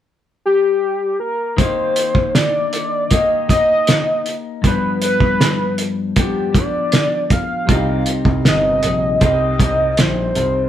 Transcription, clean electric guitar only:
1.57 D#3 A#3
1.61 D#4 G4
3.10 D#3 A#3 D#4
3.14 G4
3.49 A#3 D#4 G4
4.62 G2 F3
4.66 B3 D4
6.16 G2 F3 B3 D4
6.53 B3 D4
6.57 F3
7.67 C3 C4
7.72 D#4 G4
9.20 C3 C4 D#4 G4
9.58 D#4 G4
9.62 C4

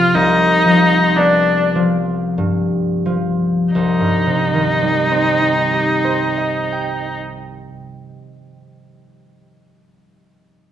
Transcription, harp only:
Already playing: C2 C3 F3 C4
0.15 C2
0.65 F3
1.18 B3
1.75 F3
2.38 G2
3.06 F3
3.75 C2
4.00 G2
4.26 C3
4.53 D#3
4.82 G3
5.11 C4
5.41 D#4
5.72 G4
6.04 C5
6.38 D#5
6.72 G5

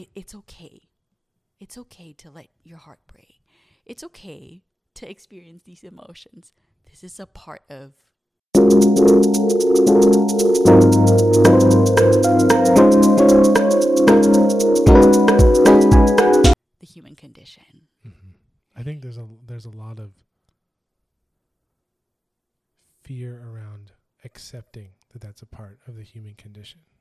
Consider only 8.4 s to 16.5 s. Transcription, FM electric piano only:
8.55 G#3 C#4 F4 F#4 A#4
8.96 G#3 C#4 F4 F#4 A4
9.05 A#4
9.86 G#3 C#4 F4 F#4 A4
9.95 A#4
10.65 G#2 F#3 C4 D#4 F4 A#4
11.44 G#2 F#3 C4 D#4 F4 B4
11.53 C5
12.24 F5
12.51 A#5
12.76 G#3 C#4 D#4 F4 C5
13.17 G#3 C#4 D#4 F4 C#5
14.07 G#3 C#4 D#4 F4 A#4
14.86 G#3 C#4 D#4 F#4 A#4
14.95 B4
15.65 G#3 C#4 D#4 F#4 G#4 B5
15.93 G#5
16.19 F#5
16.45 F5

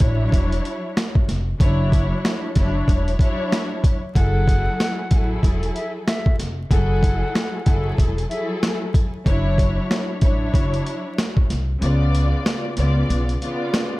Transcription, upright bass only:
0.01 A1
0.33 E1
1.28 F1
1.60 F#1
2.56 F#1
2.88 E1
4.16 F#1
5.11 A1
5.43 E1
6.39 F1
6.71 F#1
7.67 F#1
7.99 E1
9.26 F#1
10.22 A1
10.54 F#1
11.50 C2
11.82 C#2
12.77 C#2
13.09 B1

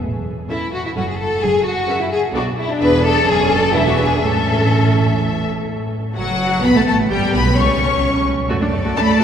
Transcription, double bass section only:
0.02 A1
0.96 F#1
1.43 F#1
2.34 B1
2.80 E1
3.27 F#1
3.74 E1
4.23 A1
6.16 F#1
6.63 B1
6.75 A1
6.87 A1
7.10 G1
7.33 B1
7.57 C#2
8.50 F#2
8.62 F#2
8.73 F#2
8.85 F#2
8.97 F#2
9.08 F#2
9.20 F#2

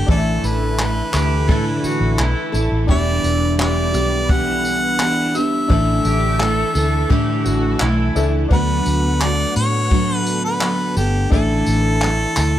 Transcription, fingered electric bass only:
0.09 A1
0.43 A1
1.14 D2
1.49 A2
1.84 muted fingered electric bass stroke
2.01 A1
2.19 B1
2.54 A1
2.72 A1
2.89 E1
3.24 E1
3.94 B1
5.35 G1
5.70 A1
6.05 A1
6.75 D2
7.11 A2
7.46 A1
7.81 B1
8.16 C#2
8.51 D2
8.87 D2
9.56 A2
10.97 G1
11.32 A1
11.67 A1
12.37 D2

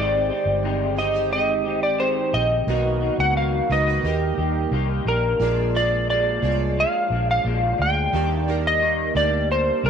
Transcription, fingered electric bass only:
Already playing: G#1
0.45 G1
2.33 A#1
2.67 B1
3.18 C#2
3.69 C#2
4.03 D#2
4.38 D#2
4.71 C2
5.05 A#1
5.40 A#1
6.42 C2
7.10 A#1
7.45 A#1
7.79 D2
8.13 D#2
9.15 D2
9.84 C2

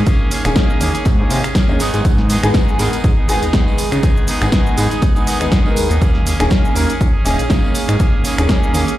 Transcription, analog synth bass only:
0.45 D#1
0.81 D#2
1.06 G#2
1.31 C3
1.69 D#2
1.80 G#2
1.94 G#2
2.05 G#2
2.43 G#1
2.79 G#2
3.04 G#2
3.29 G#1
3.43 D#2
3.54 D#2
3.92 C#3
4.42 G#1
4.78 G#2
5.41 D#2
5.52 D#2
5.77 D#2
5.90 D#2
6.02 D#2
6.40 D#1
6.76 D#2
7.01 D#2
7.25 D#1
7.39 A#1
7.50 A#1
7.89 G#2
8.38 D#1
8.74 D#2

